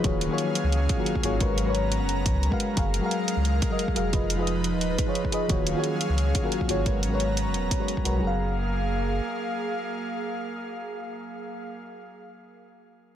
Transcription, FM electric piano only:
0.03 D#3 A#3 F4 F#4 G#4 C#5
0.27 D#3 A#3 F4 F#4
0.32 G#4 C#5
0.97 D#3 A#3 F4 F#4 G#4 A#4
1.22 D#3 A#3 F4 F#4 G#4 C#5
1.39 G#3 F#4 A#4 B4 C#5
1.64 G#3 F#4 A#4
1.68 B4 C#5
2.50 G#3 F#4 A#4 B4 F5
2.76 F#3 F#4 G#4 A#4 F5
2.99 F#3 F#4 G#4
3.04 A#4 F5
3.69 F#3 F#4 G#4 A#4 D#5
3.94 F#3 F#4 G#4 A#4 F5
4.12 F3 F4 G#4 B4 D#5
4.36 F3 F4 G#4
4.41 B4 D#5
5.06 F3 F4 G#4 B4 C#5
5.31 F3 F4 G#4 B4 D#5
5.48 D#3 A#3 F4 F#4 G#4 C#5
5.73 D#3 A#3 F4 F#4
5.78 G#4 C#5
6.42 D#3 A#3 F4 F#4 G#4 A#4
6.67 D#3 A#3 F4 F#4 G#4 C#5
6.84 G#3 F#4 A#4 B4 C#5
7.09 G#3 F#4 A#4
7.13 B4 C#5
7.79 G#3 F#4 A#4 B4 C#5
8.04 G#3 F#4 A#4 B4 C#5
8.18 F#3 F#4
8.22 G#4 A#4
8.27 F5

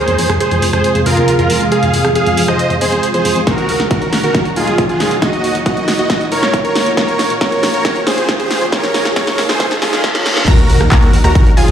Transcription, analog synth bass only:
0.08 F2
0.18 F2
0.29 F2
0.51 F2
0.62 F2
0.73 F2
0.95 F2
1.06 F2
1.17 D#2
1.39 F2
1.50 F2
1.61 F2
1.83 F2
1.94 F2
2.05 F2
2.27 F2
2.37 F2
2.48 F2
2.70 F2
2.81 F2
2.92 F2
3.14 F2
3.25 F2
3.36 F2
3.58 D#2
3.69 D#2
3.80 D#2
4.02 D#2
4.13 D#2
4.24 D#2
4.46 D#2
4.56 D#2
4.67 C#2
4.89 D#2
5.00 D#2
5.11 D#2
5.33 D#2
5.44 D#2
5.55 D#2
5.77 D#2
5.88 D#2
5.99 D#2
6.21 D#2
6.32 D#2
6.43 C#2
6.64 D#2
6.75 D#2
6.86 D#2
7.08 A#1
7.19 A#1
7.30 A#1
7.52 A#1
7.63 A#1
7.74 A#1
7.96 A#1
8.07 A#1
8.18 G#1
8.40 A#1
8.51 A#1
8.62 A#1
8.83 A#1
8.94 A#1
9.05 A#1
9.27 A#1
9.38 A#1
9.49 A#1
9.71 A#1
9.82 A#1
9.93 A#1
10.15 A#1
10.26 A#1
10.37 C2
10.59 D#2
10.70 D#2
10.81 D#2
11.03 D#2
11.13 D#2
11.24 D#2
11.46 D#2
11.57 D#2

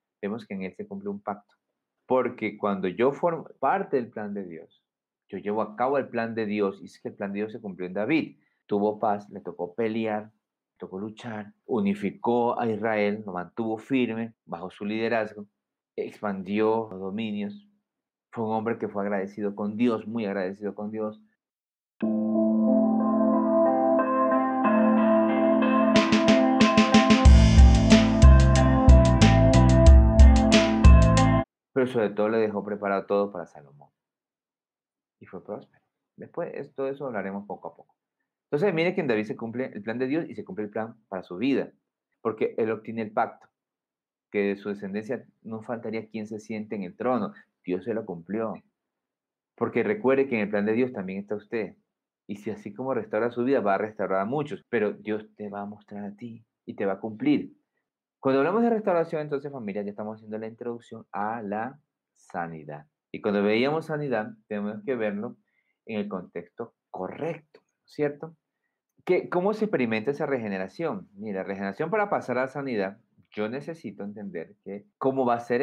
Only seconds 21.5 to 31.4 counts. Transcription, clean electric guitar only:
22.02 A2 C5
22.35 E4
22.68 C4
23.00 C5
23.33 E4
23.66 C4
23.99 C5
24.31 C4
24.64 A2 C5
24.97 E4
25.29 C4
25.62 C5
25.94 E4
26.28 C4
26.60 C5
26.92 C4
27.25 A2
27.58 C4
27.91 E4
28.23 C5
28.56 C4
28.89 E4
29.22 C4
29.54 E4
29.87 A2
30.20 C4
30.51 E4
30.84 C5
31.17 C4

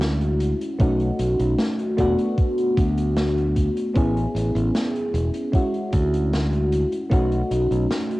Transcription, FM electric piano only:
Already playing: G#3 C#4 E4 F#4
0.79 A3 C#4 D#4 F#4
1.97 A3 B3 D4 F#4
3.94 B3 C#4 E4 G#4
5.52 G#3 C#4 E4 F#4
7.10 A3 C#4 D#4 F#4

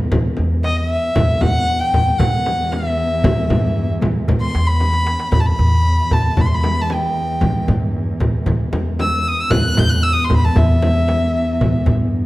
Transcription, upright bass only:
0.12 E3
0.38 E2
1.16 E2
1.42 E2
1.93 E2
2.20 E2
3.24 E3
3.50 G2
4.01 E2
4.28 E3
4.55 E2
5.32 E2
5.59 E2
6.11 E2
6.37 E2
7.42 E3
7.68 G2
8.20 E2
8.46 E3
8.72 E2
9.51 E2
9.78 E2
10.30 E2
10.56 E2
11.61 E3
11.88 G2

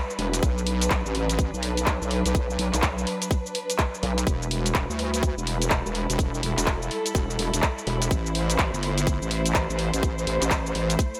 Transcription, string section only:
Already playing: G3 E4 B4
0.43 F#3 D4
4.27 G3 E4
6.19 A4
8.11 A3 C5

